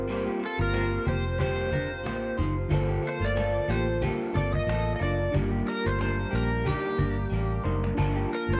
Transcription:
Already playing: fingered electric bass G1, reed electric piano C4 F4 A#4 C5
0.08 clean electric guitar G3 A#3 F4 G4 C5, cajon slap
0.26 clean electric guitar A#3 G4, cajon slap
0.40 clean electric guitar F4 G4 C5, cajon slap
0.46 electric slide guitar A4
0.59 fingered electric bass G1, clean electric guitar A#3 F4, electric slide guitar A#4
0.73 clean electric guitar A#3 F4 G4 C5, cajon slap
1.05 fingered electric bass F1, clean electric guitar A#3 F4 G4 C5, electric slide guitar C5, cajon bass
1.38 clean electric guitar G3 A#3 F4 G4 C5, electric slide guitar C5, cajon bass
1.71 clean electric guitar D4 F4 G4 A#4 C5, cajon bass
2.04 fingered electric bass A1, clean electric guitar A#3 F4 G4 C5, cajon slap
2.37 fingered electric bass F#1, clean electric guitar D#4 F4 G4 C5, cajon bass
2.69 fingered electric bass G1, clean electric guitar G2 D3 F3 A#3 F4 A4, reed electric piano D3 F4 A4, cajon bass
2.74 reed electric piano C5
2.89 clean electric guitar A#3 G4, cajon slap
3.02 clean electric guitar F3 A#3 F4 A4, cajon slap
3.09 electric slide guitar C5
3.20 fingered electric bass G1, clean electric guitar A3 F4
3.25 electric slide guitar D5
3.35 clean electric guitar F3 A#3 F4 A4, cajon slap
3.68 fingered electric bass A1, clean electric guitar F3 A#3 F4 G4 A4, electric slide guitar C5, cajon slap
4.01 clean electric guitar G2 D3 F3 A#3 F4 G4 A4, cajon bass
4.33 fingered electric bass G1, clean electric guitar F3 A#3 C4 F4 A4, electric slide guitar D5, cajon bass
4.54 electric slide guitar D#5, cajon bass
4.67 fingered electric bass A1, clean electric guitar F3 A#3 F4, cajon slap
4.71 clean electric guitar A4
4.96 clean electric guitar A4 A#4, electric slide guitar D#5
5.00 fingered electric bass F#1, clean electric guitar F3 A#3 D4 F4, electric slide guitar D5, cajon slap
5.31 fingered electric bass G1, clean electric guitar G2 D#3 G3 A#3 D4 A#4, reed electric piano D4 F4 G4, cajon bass
5.36 reed electric piano A#3
5.51 clean electric guitar A#3 G4
5.66 clean electric guitar G3 A#3 D4 A#4, electric slide guitar A#4, cajon slap
5.85 fingered electric bass G1, clean electric guitar A3 F4, electric slide guitar C5
5.99 clean electric guitar G3 A#3 D4 A#4, electric slide guitar C5, cajon slap
6.31 fingered electric bass A#1, clean electric guitar G3 A#3 D4 G4 A#4
6.35 electric slide guitar A#4
6.64 clean electric guitar G2 D#3 G3 A#3 D4 G4 A#4, electric slide guitar G4, cajon bass
6.97 fingered electric bass G1, clean electric guitar G3 A#3 D4 A#4, cajon bass
7.30 fingered electric bass A1, clean electric guitar G3 A#3 D4 A#4, cajon slap
7.64 fingered electric bass F#1, clean electric guitar G3 A#3 D4 D#4 A#4 C5, cajon slap
7.84 cajon slap
7.95 fingered electric bass G1, clean electric guitar G2 D3 F3 A#3 D4, reed electric piano D4 F4 A5, cajon bass
7.99 reed electric piano A#3, clean electric guitar A#4
8.16 clean electric guitar A#3 G4, cajon slap
8.29 clean electric guitar F3 A#3 D4 A#4, cajon slap
8.35 electric slide guitar A#4
8.49 fingered electric bass G1, clean electric guitar A3 F4
8.53 electric slide guitar C5

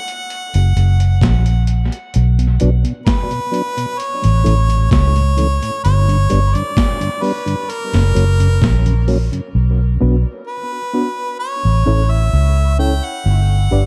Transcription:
Already playing: harmonica F#5
0.08 closed hi-hat
0.30 closed hi-hat
0.54 fingered electric bass F#1, closed hi-hat
0.76 fingered electric bass F#1, closed hi-hat
1.00 closed hi-hat
1.21 fingered electric bass A#1, kick, snare, closed hi-hat
1.46 closed hi-hat
1.67 closed hi-hat
1.92 closed hi-hat
2.14 fingered electric bass B1, closed hi-hat
2.39 tonewheel organ B2, closed hi-hat
2.60 fingered electric bass B1, tonewheel organ F#3 B3 D4, closed hi-hat
2.84 tonewheel organ B2, closed hi-hat
3.06 harmonica B4, kick, snare, closed hi-hat
3.31 tonewheel organ B2, closed hi-hat
3.51 tonewheel organ F#3 B3 D4, closed hi-hat
3.77 tonewheel organ B2, closed hi-hat
3.98 harmonica C#5, closed hi-hat
4.22 fingered electric bass A1, tonewheel organ A2, closed hi-hat
4.44 fingered electric bass A1, tonewheel organ E3 A3 C#4, closed hi-hat
4.69 tonewheel organ A2, closed hi-hat
4.91 fingered electric bass C#2, harmonica C#5, kick, snare, closed hi-hat
5.15 tonewheel organ A2, closed hi-hat
5.37 tonewheel organ E3 A3 C#4, closed hi-hat
5.62 tonewheel organ A2, closed hi-hat
5.84 fingered electric bass G1, harmonica C#5, closed hi-hat
6.08 tonewheel organ G2 D3, closed hi-hat
6.30 fingered electric bass G1, tonewheel organ G3 B3 D4, closed hi-hat
6.55 tonewheel organ G2 D3, harmonica D5, closed hi-hat
6.77 kick, snare, closed hi-hat
7.01 tonewheel organ G2 D3, closed hi-hat
7.22 tonewheel organ G3 B3 D4, harmonica B4, open hi-hat
7.46 tonewheel organ G2 D3, closed hi-hat
7.70 harmonica A#4, closed hi-hat
7.93 fingered electric bass F#1, tonewheel organ F#2 C#3, snare, closed hi-hat
8.14 fingered electric bass F#1, tonewheel organ F#3 A#3 C#4, closed hi-hat
8.40 tonewheel organ F#2 C#3, closed hi-hat
8.62 fingered electric bass A#1, kick, snare, closed hi-hat
8.86 tonewheel organ F#2 C#3, closed hi-hat
9.08 tonewheel organ F#3 A#3 C#4, open hi-hat
9.32 tonewheel organ F#2 C#3, closed hi-hat
9.55 fingered electric bass B1
10.01 fingered electric bass B1, reed electric piano B3 D4 F#4 B4
10.48 harmonica B4
10.72 reed electric piano F#4 B4
10.94 reed electric piano B3 D4 F#4 B4
11.40 harmonica C#5
11.65 fingered electric bass A1
11.86 fingered electric bass A1, reed electric piano C#4 E4 A4 C#5
12.11 harmonica E5
12.33 fingered electric bass C#2
12.79 reed electric piano C#4 E4 A4 C#5, harmonica G5
13.04 harmonica F#5
13.26 fingered electric bass G1
13.71 fingered electric bass G1, reed electric piano D4 G4 B4 D5

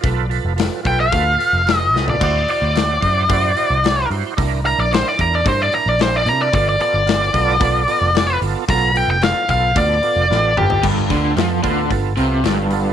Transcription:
0.01 picked electric bass B1, tonewheel organ F4 A4 B4, kick, open hi-hat
0.29 tonewheel organ F4 A4 B4, open hi-hat
0.45 picked electric bass F1
0.56 tonewheel organ F4 A4 B4, snare, open hi-hat
0.83 picked electric bass B1, tonewheel organ F4 A4 B4, lead electric guitar G5, kick, open hi-hat
1.00 lead electric guitar F5
1.11 picked electric bass D2, tonewheel organ F4 A4 B4, kick, open hi-hat
1.38 tonewheel organ F4 A4 B4, open hi-hat
1.53 picked electric bass F1
1.66 tonewheel organ F4 A4 B4, snare, open hi-hat
1.77 lead electric guitar D#5
1.94 picked electric bass C2, tonewheel organ F4 A4 B4, snare
2.08 lead electric guitar D5, floor tom
2.20 picked electric bass D2, tonewheel organ E4 F#4 C5, kick, crash
2.24 lead electric guitar D5
2.48 tonewheel organ E4 F#4 C5, lead electric guitar D5, open hi-hat
2.62 picked electric bass D2
2.73 tonewheel organ E4 F#4 C5, open hi-hat
2.77 snare
3.00 picked electric bass F#2, tonewheel organ E4 F#4 C5, kick, open hi-hat
3.28 picked electric bass F#2, tonewheel organ E4 F#4 C5, kick, open hi-hat
3.56 tonewheel organ E4 F#4 C5, open hi-hat
3.70 picked electric bass C2
3.83 tonewheel organ E4 F#4 C5, snare, open hi-hat
4.10 picked electric bass G2, tonewheel organ E4 F#4 C5, open hi-hat
4.37 picked electric bass C2, tonewheel organ D4 E4 A#4, kick, open hi-hat
4.64 tonewheel organ D4 E4 A#4, lead electric guitar A#5, open hi-hat
4.79 picked electric bass A#1, lead electric guitar D5
4.90 tonewheel organ D4 E4 A#4, lead electric guitar C5, open hi-hat
4.94 snare
5.08 lead electric guitar D5
5.17 picked electric bass E2, tonewheel organ D4 E4 A#4, lead electric guitar A#5, kick, open hi-hat
5.35 lead electric guitar D5
5.44 picked electric bass G2, tonewheel organ D4 E4 A#4, lead electric guitar C5, kick, open hi-hat
5.62 lead electric guitar D5
5.71 tonewheel organ D4 E4 A#4, lead electric guitar A#5, open hi-hat
5.86 picked electric bass A#1, lead electric guitar D5
5.99 tonewheel organ D4 E4 A#4, lead electric guitar C5, snare, open hi-hat
6.16 lead electric guitar D5
6.25 picked electric bass C3, tonewheel organ D4 E4 A#4, lead electric guitar A#5, open hi-hat
6.42 lead electric guitar D5
6.52 picked electric bass G1, tonewheel organ B3 F4 A4, lead electric guitar D5, kick, open hi-hat
6.69 lead electric guitar D5
6.79 tonewheel organ B3 F4 A4, lead electric guitar D5, open hi-hat
6.94 picked electric bass G1
7.06 tonewheel organ B3 F4 A4, snare, open hi-hat
7.33 picked electric bass B1, tonewheel organ B3 F4 A4, kick, open hi-hat
7.49 snare
7.60 picked electric bass B1, tonewheel organ B3 F4 A4, kick, open hi-hat
7.87 tonewheel organ B3 F4 A4, open hi-hat
8.01 picked electric bass F1
8.14 tonewheel organ B3 F4 A4, snare, open hi-hat
8.41 picked electric bass G1, tonewheel organ B3 F4 A4, open hi-hat
8.68 picked electric bass B1, tonewheel organ B3 F4 A4, lead electric guitar A#5, kick, open hi-hat
8.94 tonewheel organ B3 F4 A4, lead electric guitar G5, open hi-hat
9.08 picked electric bass F1, lead electric guitar G5
9.21 tonewheel organ B3 F4 A4, lead electric guitar F5, snare, open hi-hat
9.48 picked electric bass B1, tonewheel organ B3 F4 A4, lead electric guitar F5, kick, open hi-hat
9.75 picked electric bass D2, tonewheel organ B3 F4 A4, lead electric guitar D5, kick, open hi-hat
10.02 tonewheel organ B3 F4 A4, open hi-hat
10.16 picked electric bass F1
10.30 picked electric bass A1, tonewheel organ B3 F4 A4, snare
10.57 picked electric bass G1, tonewheel organ B3 F4 A4, lead electric guitar G4, mid tom
10.70 floor tom
10.83 picked electric bass G1, overdriven electric guitar G2, tonewheel organ B3 F4 A4, kick, crash
11.10 picked electric bass D2, overdriven electric guitar D3, tonewheel organ B3 F4 A4, kick, open hi-hat
11.37 picked electric bass F2, overdriven electric guitar F3, tonewheel organ B3 F4 A4, snare, open hi-hat
11.63 picked electric bass D2, overdriven electric guitar D3, tonewheel organ B3 F4 A4, kick, open hi-hat
11.90 picked electric bass G1, overdriven electric guitar G2, tonewheel organ B3 F4 A4, kick, open hi-hat
12.17 picked electric bass C2, overdriven electric guitar C3, tonewheel organ B3 F4 A4, open hi-hat
12.44 picked electric bass G1, overdriven electric guitar G2, tonewheel organ B3 F4 A4, snare, open hi-hat
12.71 tonewheel organ B3 F4 A4, open hi-hat

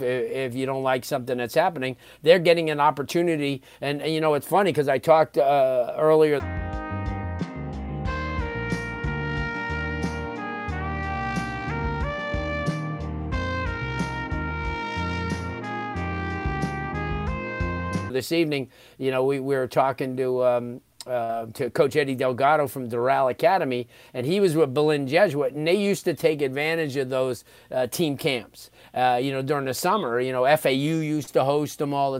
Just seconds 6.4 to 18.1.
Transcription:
6.40 picked electric bass F2, clean electric guitar C3 D#3 G#3 C4, trumpet D#4, closed hi-hat
6.56 clean electric guitar D#3 G#3 C4, kick
6.73 kick, closed hi-hat
6.89 picked electric bass G2, clean electric guitar D#3 G#3 C4
7.05 picked electric bass G2, clean electric guitar C3 D#3 G#3 C4, kick, closed hi-hat
7.23 picked electric bass F2
7.39 clean electric guitar F2 C3 D#3 G#3 C4, snare, closed hi-hat
7.56 picked electric bass D2
7.72 picked electric bass C#2, clean electric guitar C3 D#3 G#3 C4, closed hi-hat
7.88 picked electric bass D2, clean electric guitar D#3 G#3 C4
8.05 picked electric bass D#2, ambient pad A#2 A#3 D4 G5, clean electric guitar D#3 G3 A#3 D4, trumpet C5, kick, crash
8.36 clean electric guitar D#3 G3 A#3 D4, kick, closed hi-hat
8.41 trumpet A#4
8.55 picked electric bass A#1
8.70 clean electric guitar D#3 G3 A#3 D4, snare, closed hi-hat, tambourine
9.03 picked electric bass D2, clean electric guitar D#3 G3 A#3 D4, trumpet A#4, kick, closed hi-hat
9.20 clean electric guitar G3 A#3 D4
9.37 kick, closed hi-hat
9.54 clean electric guitar G3 A#3 D4, snare
9.69 picked electric bass D#2, clean electric guitar D#3 G3 A#3 D4, closed hi-hat
9.87 clean electric guitar G3 A#3 D4
10.02 clean electric guitar D#3 G3 A#3 D4, snare, closed hi-hat, tambourine
10.36 clean electric guitar D#3 G3 A#3 D4, trumpet G#4, closed hi-hat
10.52 clean electric guitar G3 A#3 D4
10.68 picked electric bass D#2, clean electric guitar D#3 G3 A#3 D4, ambient pad C4, trumpet G4, closed hi-hat
11.02 clean electric guitar D#3 G3 A#3 D4, closed hi-hat
11.18 picked electric bass C2
11.35 clean electric guitar D#3 G3 A#3 D4, snare, closed hi-hat, tambourine
11.66 picked electric bass D2, clean electric guitar D#3 G3 A#3 D4, closed hi-hat
11.70 trumpet A#4
11.82 clean electric guitar G3 A#3 D4, kick
12.01 trumpet D5, kick, closed hi-hat
12.15 clean electric guitar G3 A#3 D4, snare
12.30 picked electric bass D#2, clean electric guitar D#3 G3 A#3 D4, kick, closed hi-hat
12.48 clean electric guitar G3 A#3 D4
12.64 clean electric guitar D#3 G3 A#3 D4, picked electric bass D#3, snare, closed hi-hat, tambourine
12.97 picked electric bass D#2, clean electric guitar D#3 G3 A#3 D4, closed hi-hat
13.31 clean electric guitar F2 C3 D#3 G#3 D#4, picked electric bass F2, ambient pad G#3 C4 F4, trumpet C5, kick, closed hi-hat
13.63 clean electric guitar C3 D#3 G#3 D#4, trumpet A#4, kick, closed hi-hat
13.81 picked electric bass C2
13.96 clean electric guitar F2 C3 D#3 G#3 D#4, snare, closed hi-hat, tambourine
14.29 picked electric bass D#2, clean electric guitar C3 D#3 G#3 D#4, trumpet A#4, kick, closed hi-hat
14.47 clean electric guitar D#3 G#3 D#4
14.64 kick, closed hi-hat
14.80 clean electric guitar D#3 G#3 D#4
14.96 picked electric bass F2, clean electric guitar C3 D#3 G#3 D#4, closed hi-hat
15.13 clean electric guitar D#3 G#3 D#4
15.30 clean electric guitar F2 C3 D#3 G#3 D#4, snare, closed hi-hat, tambourine
15.62 clean electric guitar C3 D#3 G#3 D#4, trumpet G#4, closed hi-hat
15.94 picked electric bass F2, clean electric guitar F2 C3 D#3 G#3 D#4, ambient pad C4, trumpet G4, closed hi-hat
16.28 clean electric guitar C3 D#3 G#3 D#4, closed hi-hat
16.45 picked electric bass D2, kick
16.61 clean electric guitar F2 C3 G#3 D#4, snare, closed hi-hat, tambourine
16.93 picked electric bass D#2, clean electric guitar C3 D#3 G#3 D#4, trumpet G#4, closed hi-hat
17.10 clean electric guitar D#3 G#3 D#4, kick
17.27 trumpet C5, kick, closed hi-hat
17.43 clean electric guitar D#3 G#3 D#4
17.60 picked electric bass F2, clean electric guitar C3 D#3 G#3 D#4, kick, closed hi-hat
17.77 clean electric guitar D#3 G#3 D#4
17.91 clean electric guitar F2 C3 D#3 G#3 D#4, picked electric bass G2, snare, closed hi-hat, tambourine

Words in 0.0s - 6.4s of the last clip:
if you don't like something that's happening. They're getting an opportunity, and, and you know, it's funny because I talked uh, earlier